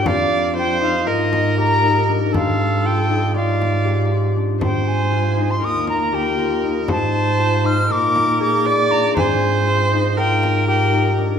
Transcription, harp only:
\new Staff \with { instrumentName = "Harp" } { \time 9/8 \key f \dorian \tempo 4. = 79 c'4 f'8 ees'8 f'4 g'8 ees'8 d'8 | c'4 f'8 ees'8 f'4 g'8 f'8 d'8 | c'4 f'8 ees'8 f'4 g'8 f'8 ees'8 | c'4 f'8 ees'8 f'4 aes'8 f'8 d'8 |
c'4 f'8 ees'8 f'4 g'8 ees'8 d'8 | }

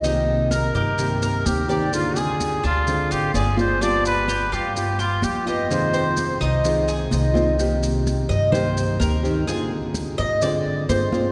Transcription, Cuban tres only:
\new Staff \with { instrumentName = "Cuban tres" } { \time 4/4 \key c \minor \tempo 4 = 127 ees'4 bes'8 g'4 bes'4 d''8~ | d''8 aes'4 d'4 f'8 d''4 | d'4 g'8 f'4 g'4 ees''8~ | ees''8 c''4 ees'4 aes'8 ees''4 |
r4. ees''8 c''4 bes'4 | aes'8 r4 ees''8 d''4 c''4 | }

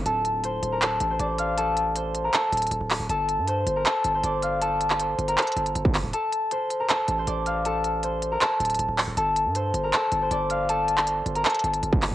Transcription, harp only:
\new Staff \with { instrumentName = "Harp" } { \time 4/4 \key d \minor \tempo 4 = 158 <a' a''>4 <c'' c'''>8. <bes' bes''>16 <a' a''>8. <c'' c'''>16 <d'' d'''>8 <f'' f'''>8 | <a' a''>4 <c'' c'''>8. <bes' bes''>16 <a' a''>2 | <a' a''>4 <c'' c'''>8. <bes' bes''>16 <a' a''>8. <c'' c'''>16 <d'' d'''>8 <f'' f'''>8 | <a' a''>4 <c'' c'''>8. <bes' bes''>16 a'2 |
<a' a''>4 <c'' c'''>8. <bes' bes''>16 <a' a''>8. <c'' c'''>16 <d'' d'''>8 <f'' f'''>8 | <a' a''>4 <c'' c'''>8. <bes' bes''>16 <a' a''>2 | <a' a''>4 <c'' c'''>8. <bes' bes''>16 <a' a''>8. <c'' c'''>16 <d'' d'''>8 <f'' f'''>8 | <a' a''>4 <c'' c'''>8. <bes' bes''>16 <a' a''>2 | }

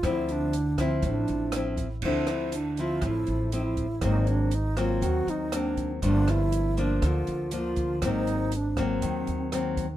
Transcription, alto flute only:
\new Staff \with { instrumentName = "Alto flute" } { \time 4/4 \key d \minor \tempo 4 = 120 e'8 d'4 c'8 d'4. r8 | d'8 e'8 d'8 f'8 e'4 e'4 | dis'8 d'8 dis'8 f'8 fis'8 dis'8 d'8. r16 | d'8 e'4 d'8 f'4 f'4 |
dis'4 d'8 bis2 r8 | }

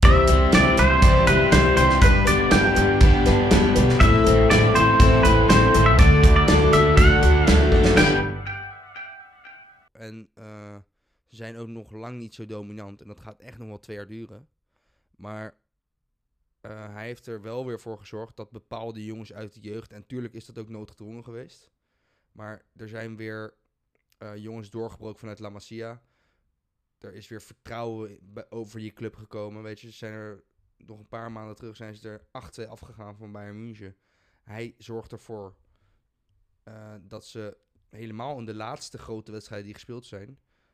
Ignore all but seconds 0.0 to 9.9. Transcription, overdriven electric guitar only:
\new Staff \with { instrumentName = "Overdriven electric guitar" } { \time 4/4 \key g \major \tempo 4 = 121 c8 g8 e'8 e8 g8 e'8 g8 e8 | g,8 b8 d'8 g8 b8 d'8 b8 g8 | a,8 c'8 e'8 e8 c'8 e'8 c'8 e8 | d8 a8 d'8 d8 a8 d'8 a8 d8 |
<g b d' b'>8 r2. r8 | }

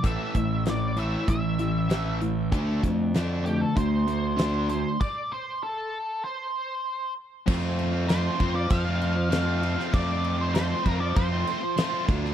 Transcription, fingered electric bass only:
\new Staff \with { instrumentName = "Fingered electric bass" } { \clef bass \time 4/4 \key f \major \tempo 4 = 97 a,,16 r16 a,,4. a,,2 | d,8 f,4. d,2 | r1 | f,4. f,8 f,2 |
f,4. f,8 f,8 r4 d,8 | }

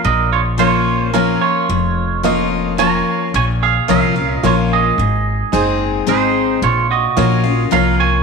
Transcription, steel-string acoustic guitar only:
\new Staff \with { instrumentName = "Steel-string acoustic guitar" } { \time 3/4 \key bes \minor \tempo 4 = 110 << { r4 <f bes des' f'>4 <f bes des' f'>4 | r4 <f bes des' f'>4 <f bes des' f'>4 | r4 <f bes des' f'>8 <des' f'>8 <f bes des' f'>4 | r4 <aes c' ees' aes'>4 <aes c' ees' aes'>4 |
r4 <f bes des' f'>8 <des' f'>8 <f bes des' f'>4 | } \\ { bes,2 r4 | f,2 r4 | bes,2 r4 | aes,2 r4 |
bes,2 r4 | } >> }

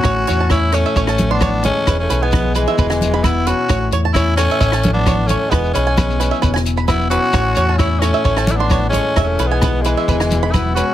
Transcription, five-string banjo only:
\new Staff \with { instrumentName = "Five-string banjo" } { \time 4/4 \key a \major \tempo 4 = 132 cis''16 r16 cis''16 a''16 cis''16 r16 cis''16 e''16 cis''16 a''16 r16 c'''16 cis''16 r8. | b'16 r16 b'16 gis''16 b'16 r16 b'16 e''16 b'16 gis''16 r16 b''16 b'16 r16 b'16 r16 | cis''16 r16 cis''16 a''16 cis''16 r16 cis''16 e''16 e''16 a''16 r8 cis''16 r16 cis''16 r16 | b'16 r16 b'16 gis''16 b'16 r16 b'16 e''16 b'16 gis''16 r16 b''16 b'16 r16 b'16 r16 |
cis''16 r16 cis''16 a''16 cis''16 r16 cis''16 e''16 cis''16 a''16 r16 c'''16 cis''16 r16 cis''16 r16 | e''16 r16 b'16 gis''16 b'16 r16 b'16 e''16 b'16 gis''16 r16 b''16 b'16 r16 b'16 r16 | }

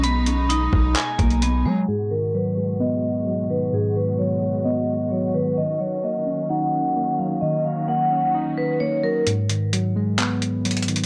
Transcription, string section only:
\new Staff \with { instrumentName = "String section" } { \clef bass \time 4/4 \key gis \minor \tempo 4 = 130 << { dis'1 | fis'1~ | fis'1~ | fis'1~ |
fis'1 | r1 | } \\ { <b, gis>1 | <b, gis>1~ | <b, gis>1 | <dis cis'>1~ |
<dis cis'>1 | r1 | } >> }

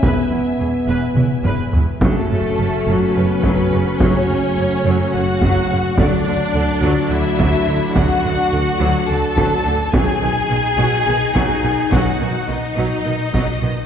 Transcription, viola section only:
\new Staff \with { instrumentName = "Viola section" } { \clef bass \time 7/8 \key fis \minor \tempo 4 = 106 << { r2. r8 | cis'2.~ cis'8~ | cis'2.~ cis'8 | d'2.~ d'8~ |
d'2.~ d'8 | dis'2.~ dis'8~ | dis'2.~ dis'8 | } \\ { b'8 e'8 gis'8 b'8 e'8 b'8 e'8 | fis8 cis8 cis8 fis8 cis8 fis8 cis8 | fis8 cis8 cis8 fis8 cis8 fis8 cis8 | fis8 d8 d8 fis8 d8 fis8 d8 |
fis8 d8 d8 fis8 d8 fis8 d8 | fis8 dis8 dis8 fis8 dis8 fis8 dis8 | fis8 dis8 dis8 fis8 dis8 fis8 dis8 | } >> }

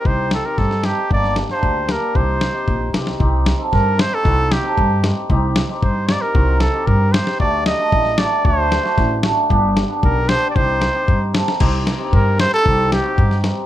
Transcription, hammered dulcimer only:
\new Staff \with { instrumentName = "Hammered dulcimer" } { \time 2/4 \tempo 4 = 114 <c' ees' g'>8 r16 <c' ees' g'>16 r8 <c' ees' a'>16 r16 | <bes d' g'>8 r16 <bes d' g'>16 r8 <bes d' g'>16 r16 | <c' ees' g'>8 r16 <c' ees' g'>16 r8 <c' ees' g'>16 r16 | <c' ees' g'>8 r16 <c' ees' a'>16 r8 <c' ees' g'>16 r16 |
<c' ees' fis'>8 r16 <c' ees' a'>16 r8 <c' ees' g'>16 r16 | <c' ees' g'>8 r16 <c' ees' g'>16 r8 <c' ees' g'>16 r16 | <c' ees' fis'>8 r16 <c' ees' g'>16 r8 <c' ees' g'>16 r16 | <a d' fis'>8 r16 <a d' fis'>16 r8 <a d' fis'>16 r16 |
<a d' fis'>8 r16 <a d' fis'>16 r8 <a d' fis'>16 r16 | <b d' g'>8 r16 <b d' g'>16 r8 <b d' g'>16 r16 | <c' ees' g'>8 r16 <c' ees' g'>16 r8 <c' ees' a'>16 r16 | <c' ees' g'>8 r16 <c' ees' g'>16 r8 <c' ees' bes'>16 r16 |
<c' ees' g'>8 r16 <c' ees' fis'>16 r8 <c' ees' g'>16 r16 | }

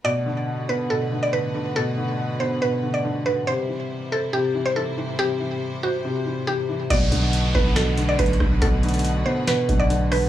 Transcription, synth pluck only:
\new Staff \with { instrumentName = "Synth pluck" } { \time 4/4 \key b \phrygian \tempo 4 = 140 d''4. b'8 a'8. d''16 b'4 | a'4. c''8 b'8. d''8. b'8 | c''4. a'8 g'8. c''16 a'4 | g'4. fis'4. g'4 |
d''4. b'8 a'8. d''16 b'4 | a'4. c''8 b'8. d''8. b'8 | }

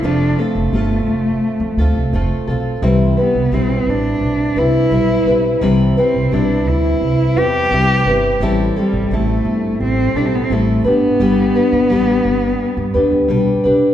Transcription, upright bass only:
\new Staff \with { instrumentName = "Upright bass" } { \clef bass \time 4/4 \key c \major \tempo 4 = 86 f,,8 r16 f,,16 g,,8 f,,8 r16 f,16 d,16 c,16 f,,16 r16 b,,8 | c,8 r16 c,16 b,,8 a,,8 b,,8 c,8 b,,8 b,,8 | c,8 r16 c,16 b,,8 d,8 c,8 e,8 c,8 g,,8 | a,,8 r16 a,,16 a,,8 g,,8 a,,8 b,,8 a,,8 g,,8 |
g,,8 r16 g,,16 a,,8 g,,8 r16 g,16 e,16 d,16 b,,8 b,,16 r16 | }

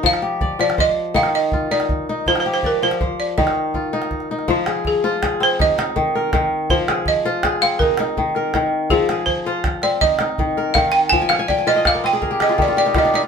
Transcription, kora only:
<<
  \new Staff \with { instrumentName = "Kora" } { \time 12/8 \key f \dorian \tempo 4. = 108 ees'8 g'8 d''4 c''4 ees'4 f'4. ees'8~ | ees'8 g'8 d''4 c''4 ees'4 f'4. ees'8 | c''8 aes'4 c''8 aes'4 ees'8 ees'4 bes'4. | c''8 aes'4 c''8 aes'4 ees'8 ees'4 bes'4. |
c''8 aes'4 c''4. ees'8 ees'4 bes'4. | g''16 aes''16 f''16 aes''16 g''16 aes''16 c''16 ees''16 d''16 bes'16 c''16 aes'16 bes'16 g'16 aes'16 f'16 g'16 f'16 g'16 ees'16 f'16 d'16 ees'16 f'16 | }
  \new Staff \with { instrumentName = "Kora" } { \clef bass \time 12/8 \key f \dorian f4 r8 f4 r8 ees4 r8 ees'4 r8 | f4 r8 f4 r8 ees4 r8 ees'4 r8 | f4 r8 f'4 c'8 r4 ees4 ees4 | f4 r8 f'4 c'8 r4 ees4 ees4 |
f4 r8 f'4 c'8 r4 ees4 ees4 | f4 r8 f'4 c'8 r4 ees4 ees4 | }
>>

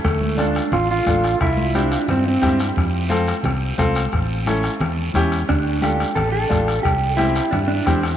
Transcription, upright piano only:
\new Staff \with { instrumentName = "Upright piano" } { \time 4/4 \key d \minor \tempo 4 = 176 r4 <d' f' a'>8 r4. <d' f' a'>8 r8 | r4 <c' e' g'>8 r4. <c' e' g'>8 r8 | r4 <c' f' a'>8 r4. <c' f' a'>8 r8 | r4 <cis' e' a'>8 r4. <cis' e' g'>8 r8 |
r4 <d' f' a'>8 r4. <d' f' a'>8 r8 | r4 <c' e' g'>8 r4. <c' e' g'>8 r8 | }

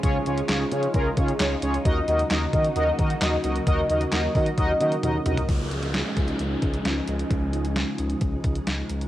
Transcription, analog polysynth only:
\new Staff \with { instrumentName = "Analog polysynth" } { \time 4/4 \key des \major \tempo 4 = 132 <des' f' aes' des''>8 <des' f' aes' des''>8 <des' f' aes' des''>8 <des' f' aes' des''>8 <des' f' aes' bes'>8 <des' f' aes' des''>8 <des' f' aes' des''>8 <des' f' aes' des''>8 | <ees' ges' bes' ees''>8 <ees' ges' bes' ees''>8 <ees' ges' bes' ees''>8 <ees' ges' bes' ees''>8 <ees' ges' bes' ees''>8 <ees' ges' bes' ees''>8 <ees' ges' bes' ees''>8 <ees' ges' bes' ees''>8 | <ees' ges' bes' ees''>8 <ees' ges' bes' ees''>8 <ees' ges' bes' ees''>8 <ees' ges' bes' ees''>8 <ees' ges' bes' ees''>8 <ees' ges' bes' ees''>8 <ees' ges' bes' ees''>8 <ees' ges' bes' ees''>8 | r1 |
r1 | }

